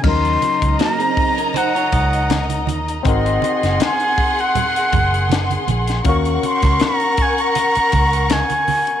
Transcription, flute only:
X:1
M:4/4
L:1/16
Q:"Swing 16ths" 1/4=80
K:Ebdor
V:1 name="Flute"
c'4 b4 g6 z2 | e4 a3 g6- g z2 | d'2 c'2 b2 a b4- b a4 |]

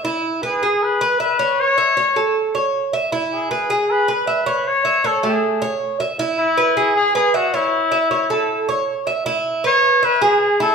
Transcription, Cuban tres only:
X:1
M:4/4
L:1/8
Q:1/4=156
K:E
V:1 name="Cuban tres"
E2 B G2 B e c- | c e c A2 c2 e | E2 B G2 B e c- | c e c A,2 c2 e |
E2 B G2 B e c- | c e c A2 c2 e | E2 B2 e G2 E |]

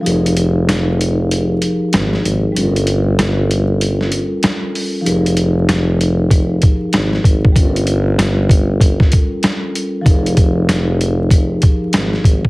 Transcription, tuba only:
X:1
M:4/4
L:1/16
Q:"Swing 16ths" 1/4=96
K:Fm
V:1 name="Tuba" clef=bass
F,,,8- F,,,3 z A,,,2 A,,,2 | G,,,8- G,,,3 z4 z | F,,,8- F,,,3 z A,,,2 A,,,2 | G,,,8- G,,,3 z4 z |
F,,,8- F,,,3 z A,,,2 A,,,2 |]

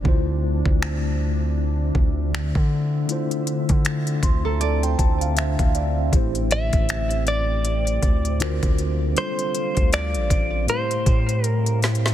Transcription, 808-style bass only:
X:1
M:4/4
L:1/16
Q:"Swing 16ths" 1/4=79
K:Dm
V:1 name="808-style bass" clef=bass
D,,3 D,,6- D,, D,,3 D,3- | D,3 D,3 D,,4 D,,3 D,,3 | A,,,3 A,,,6- A,,, D,,3 D,,3 | z3 D,,2 A,,, A,,,2 z2 A,,6 |]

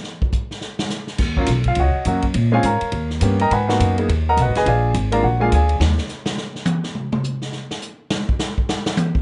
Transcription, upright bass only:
X:1
M:4/4
L:1/8
Q:"Swing" 1/4=208
K:Ebm
V:1 name="Upright bass" clef=bass
z8 | E,,2 C,,2 D,, z G,,2 | B,,2 A,, z E,,2 =G,,2 | A,,2 G,,2 E,,2 (3C,, A,,, G,,, |
B,,,2 A,,,2 B,,,2 =D,,2 | E,, z6 z | z8 | z8 |]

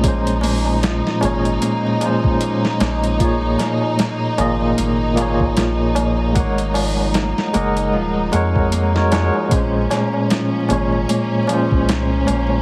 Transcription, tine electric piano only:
X:1
M:4/4
L:1/16
Q:"Swing 16ths" 1/4=76
K:Bbm
V:1 name="Tine electric piano"
[B,,A,Dc]6 [B,,A,Dd]4 [B,,A,Dc]6 | [B,,B,FAd]6 [B,,B,FAe]4 [B,,B,FAd]6 | [A,Bdg]6 [A,Beg]4 [A,Bdg]3 [A,GBd] [A,Bdg]2 | [B,,A,Dc]6 [B,,A,Dd]4 [B,,A,Dc]6 |]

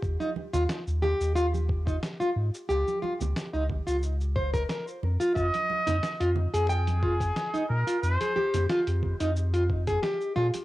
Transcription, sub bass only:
X:1
M:4/4
L:1/16
Q:"Swing 16ths" 1/4=90
K:Fm
V:1 name="Sub bass" clef=bass
E,, z2 E,, z E,,2 E,,4- E,, z2 A,, z | D,, z2 D,, z D,,2 D,,4- D,, z2 F,, z | F,, z2 F,, z F,,2 F,,4- F,, z2 B,, z | F,, z2 F,, z F,,2 F,,4- F,, z2 B,, z |]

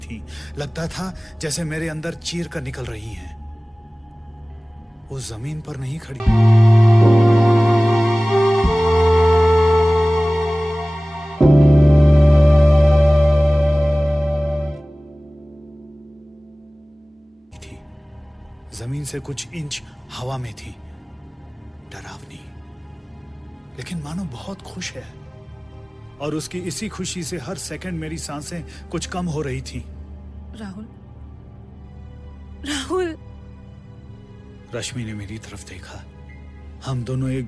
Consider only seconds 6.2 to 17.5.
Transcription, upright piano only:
X:1
M:4/4
L:1/8
Q:"Swing" 1/4=39
K:Dm
V:1 name="Upright piano" clef=bass
z [G,B,^CF]6- [G,B,CF] | [D,,D,F,G,CE]8 |]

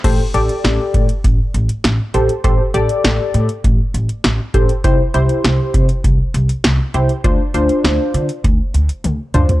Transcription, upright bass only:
X:1
M:4/4
L:1/16
Q:1/4=100
K:Am
V:1 name="Upright bass" clef=bass
A,,, z A,,, z A,,, z A,, z A,,, z A,,, z A,,, z A,,, z | A,,, z A,,, z A,,, z A,, z A,,, z A,,, z A,,, z A,,, z | C,, z C,, z C,, z C, z C,, z C,, z C,, z C,, z | D,, z D,, z D,, z D, z D,, z D,, z D,, z D,, z |]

